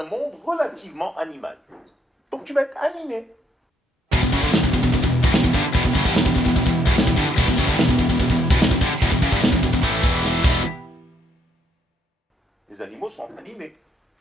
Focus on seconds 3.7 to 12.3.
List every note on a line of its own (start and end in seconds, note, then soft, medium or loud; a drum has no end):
4.13 4.23 E1 loud
4.13 4.22 E2 medium
4.13 4.22 B2 loud
4.13 10.40 E3 medium
4.13 10.41 B3 medium
4.13 10.40 E4 medium
4.13 10.40 G4 medium
4.13 kick loud
4.13 china medium
4.23 4.33 E1 medium
4.23 4.32 E2 medium
4.23 4.32 B2 medium
4.23 kick medium
4.32 4.43 F#1 medium
4.32 4.42 F#2 medium
4.32 4.43 C#3 loud
4.32 kick medium
4.43 4.53 G1 loud
4.43 4.52 G2 medium
4.43 4.53 D3 loud
4.43 kick medium
4.53 4.63 E1 medium
4.53 4.62 E2 medium
4.53 4.63 B2 medium
4.53 snare loud
4.53 china medium
4.63 4.73 E1 medium
4.63 4.73 E2 medium
4.63 4.73 B2 medium
4.63 kick medium
4.73 4.83 E1 medium
4.73 4.82 E2 medium
4.73 4.82 B2 medium
4.73 kick medium
4.83 4.93 E1 medium
4.83 4.92 E2 medium
4.83 4.93 B2 medium
4.83 kick medium
4.93 5.03 E1 medium
4.93 5.02 E2 medium
4.93 5.03 B2 medium
4.93 kick medium
4.93 china medium
5.03 5.23 E1 medium
5.03 5.20 E2 medium
5.03 5.20 B2 medium
5.03 kick medium
5.23 5.33 E1 medium
5.23 5.32 E2 medium
5.23 5.33 B2 medium
5.23 kick loud
5.33 5.44 E1 medium
5.33 5.42 E2 medium
5.33 5.42 B2 medium
5.33 snare loud
5.33 china medium
5.43 5.54 E1 medium
5.43 5.53 E2 medium
5.43 5.54 B2 medium
5.43 kick medium
5.53 5.63 G1 medium
5.53 5.64 G2 medium
5.53 5.64 D3 medium
5.53 kick medium
5.64 muted picked electric bass stroke soft
5.64 muted distorted electric guitar stroke medium
5.73 5.84 E1 medium
5.73 5.83 E2 medium
5.73 5.83 B2 loud
5.73 kick loud
5.73 china medium
5.84 5.94 E1 medium
5.84 5.93 E2 medium
5.84 5.94 B2 medium
5.84 kick medium
5.93 6.05 F#1 medium
5.93 6.03 F#2 medium
5.93 6.04 C#3 loud
5.93 kick medium
6.04 6.14 G1 loud
6.04 6.14 G2 medium
6.04 6.14 D3 loud
6.04 kick medium
6.14 6.25 E1 medium
6.14 6.24 E2 medium
6.14 6.24 B2 medium
6.14 snare loud
6.14 china medium
6.25 6.35 E1 medium
6.25 6.34 E2 medium
6.25 6.34 B2 medium
6.25 kick medium
6.35 6.46 E1 medium
6.35 6.44 E2 medium
6.35 6.44 B2 medium
6.35 kick medium
6.45 6.55 E1 medium
6.45 6.54 E2 medium
6.45 6.55 B2 medium
6.45 kick medium
6.56 6.66 E1 medium
6.56 6.64 E2 medium
6.56 6.65 B2 medium
6.56 kick medium
6.56 china medium
6.65 6.86 E1 medium
6.65 6.82 E2 medium
6.65 6.83 B2 medium
6.65 kick medium
6.86 6.96 E1 medium
6.86 6.94 E2 medium
6.86 6.95 B2 medium
6.86 kick loud
6.95 7.07 E1 medium
6.95 7.06 E2 medium
6.95 7.06 B2 medium
6.95 snare loud
6.95 china medium
7.07 7.17 E1 medium
7.07 7.16 E2 medium
7.07 7.16 B2 medium
7.07 kick medium
7.16 7.27 G1 medium
7.16 7.26 G2 medium
7.16 7.27 D3 loud
7.16 kick medium
7.26 muted distorted electric guitar stroke medium
7.26 muted picked electric bass stroke soft
7.36 7.47 E1 loud
7.36 7.47 E2 medium
7.36 7.47 B2 loud
7.36 kick loud
7.36 china medium
7.36 crash loud
7.48 7.58 E1 medium
7.48 7.57 E2 medium
7.48 7.59 B2 medium
7.48 kick medium
7.57 7.68 F#1 medium
7.57 7.67 F#2 medium
7.57 7.68 C#3 loud
7.57 kick medium
7.68 7.78 G1 loud
7.68 7.77 G2 loud
7.68 7.77 D3 loud
7.68 kick medium
7.78 7.88 E1 medium
7.78 7.87 E2 medium
7.78 7.87 B2 medium
7.78 snare loud
7.78 china medium
7.88 7.98 E1 medium
7.88 7.97 E2 medium
7.88 7.97 B2 medium
7.88 kick medium
7.98 8.09 E1 medium
7.98 8.08 E2 medium
7.98 8.08 B2 medium
7.98 kick medium
8.09 8.19 E1 medium
8.09 8.19 E2 medium
8.09 8.19 B2 medium
8.09 kick medium
8.19 8.29 E1 medium
8.19 8.29 E2 medium
8.19 8.30 B2 medium
8.19 kick medium
8.19 china medium
8.30 8.49 E1 medium
8.30 8.47 E2 medium
8.30 8.47 B2 medium
8.30 kick medium
8.50 8.60 E1 medium
8.50 8.60 E2 medium
8.50 8.60 B2 medium
8.50 kick loud
8.61 8.70 E1 medium
8.61 8.69 E2 medium
8.61 8.70 B2 medium
8.61 snare loud
8.61 china medium
8.71 8.81 E1 medium
8.71 8.81 E2 medium
8.71 8.81 B2 medium
8.71 kick medium
8.81 8.91 G1 medium
8.81 8.91 G2 medium
8.81 8.91 D3 medium
8.81 kick medium
8.91 muted picked electric bass stroke soft
8.91 muted distorted electric guitar stroke medium
9.02 9.11 E1 loud
9.02 9.11 E2 loud
9.02 9.11 B2 loud
9.02 kick loud
9.02 china medium
9.12 9.21 E1 medium
9.12 9.22 E2 medium
9.12 9.22 B2 medium
9.12 kick medium
9.22 9.32 F#1 medium
9.22 9.31 F#2 medium
9.22 9.32 C#3 loud
9.22 kick medium
9.31 9.42 G1 loud
9.31 9.41 G2 medium
9.31 9.42 D3 loud
9.31 kick medium
9.42 9.52 E1 medium
9.42 9.51 E2 medium
9.42 9.51 B2 medium
9.42 snare loud
9.42 china medium
9.52 9.62 E1 medium
9.52 9.62 E2 medium
9.52 9.62 B2 medium
9.52 kick medium
9.63 9.72 E1 medium
9.63 9.72 E2 medium
9.63 9.72 B2 medium
9.63 kick medium
9.73 9.82 E1 medium
9.73 9.83 E2 medium
9.73 9.83 B2 medium
9.73 kick medium
9.83 10.02 A1 medium
9.83 10.03 A2 loud
9.83 10.02 E3 loud
9.83 10.04 A3 loud
9.83 kick medium
9.83 china medium
10.03 10.42 E1 loud
10.03 10.42 E2 medium
10.03 10.43 B2 medium
10.03 10.44 E3 loud
10.03 kick loud
10.25 snare medium
10.43 10.63 E1 medium
10.43 10.60 E2 medium
10.43 10.61 B2 medium
10.43 10.61 E3 loud
10.43 10.64 E3 medium
10.43 10.64 B3 medium
10.43 10.64 E4 medium
10.43 10.64 G4 medium
10.43 kick loud
10.43 crash loud